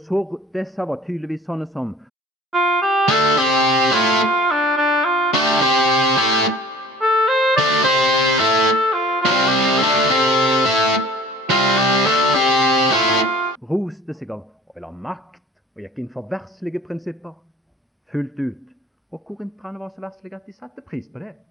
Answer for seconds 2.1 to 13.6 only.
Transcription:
2.54 cor anglais F4
2.82 cor anglais G4
3.08 distorted electric guitar D3 A3 D4, cor anglais A4
3.37 distorted electric guitar C4 G4 C5, cor anglais G4
3.91 distorted electric guitar A3 E4 A4, cor anglais F4
4.51 cor anglais D4
4.77 cor anglais D4
5.04 cor anglais F4
5.33 distorted electric guitar D3 A3 D4, cor anglais G4
5.61 distorted electric guitar C4 G4 C5
6.17 distorted electric guitar A3 E4 A4
7.01 cor anglais A4
7.28 cor anglais C5
7.56 distorted electric guitar D3 A3 D4, cor anglais D5
7.83 distorted electric guitar C4 G4 C5, cor anglais C5
8.38 distorted electric guitar A3 E4 A4, cor anglais A4
8.93 cor anglais F4
9.22 distorted electric guitar C3, cor anglais F4
9.26 distorted electric guitar G3 C4
9.48 cor anglais G4
9.78 cor anglais A4
9.82 distorted electric guitar D3 A3 D4
10.10 distorted electric guitar C4 G4 C5
10.66 distorted electric guitar A3 E4 A4
11.50 distorted electric guitar C3 G3 C4, cor anglais F4
11.78 cor anglais G4
12.05 distorted electric guitar D3 A3 D4, cor anglais A4
12.34 distorted electric guitar C4 G4 C5, cor anglais G4
12.90 distorted electric guitar A3 E4 A4, cor anglais F4

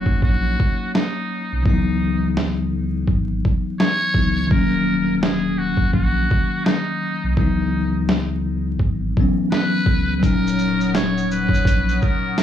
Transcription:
Already playing: sub bass D#1, tine electric piano F#3 A#3 C#4 D#4, muted trumpet F#4
0.06 kick
0.22 sub bass A#1, muted trumpet F#4, kick
0.60 kick
0.94 muted trumpet D#4, snare
1.52 sub bass B1
1.63 sub bass C#2, tine electric piano D#3 F#3, muted trumpet D#4, kick
1.67 tine electric piano E3 B3 D#4
2.37 snare
3.08 sub bass G#1, kick
3.45 kick
3.79 muted trumpet C#5, snare
4.14 sub bass C#2, tine electric piano E3 F#3 B3 D#4, kick
4.47 tine electric piano D#3 F#3, muted trumpet A#4, kick
4.51 sub bass D#1, tine electric piano A#3 C#4
5.18 muted trumpet G#4 A#4
5.23 snare
5.58 muted trumpet F#4
5.77 kick
5.93 sub bass A#1, muted trumpet F#4, kick
6.31 kick
6.65 muted trumpet D#4, snare
7.24 sub bass B1
7.35 sub bass C#2, tine electric piano D#3 F#3, muted trumpet D#4, kick
7.39 tine electric piano E3 B3 D#4
8.09 snare
8.79 sub bass G#1, kick
9.17 tine electric piano E3 F#3 B3 C#4, kick
9.52 muted trumpet B4, snare
9.86 sub bass C#2, kick
10.17 tine electric piano F#3, muted trumpet B4
10.22 sub bass D#1, tine electric piano A#2 C#4, muted trumpet A#4, analog synth pad C#5 F#5 D#6, kick, closed hi-hat, shaker
10.26 tine electric piano D#4
10.47 shaker
10.59 shaker
10.81 shaker
10.95 muted trumpet C#5, snare, closed hi-hat, shaker
11.17 shaker
11.31 muted trumpet B4, shaker
11.49 kick
11.54 shaker
11.65 sub bass A#1, kick, closed hi-hat, shaker
11.89 shaker
12.02 muted trumpet A#4, kick, shaker
12.38 muted trumpet A#4, snare, closed hi-hat, shaker

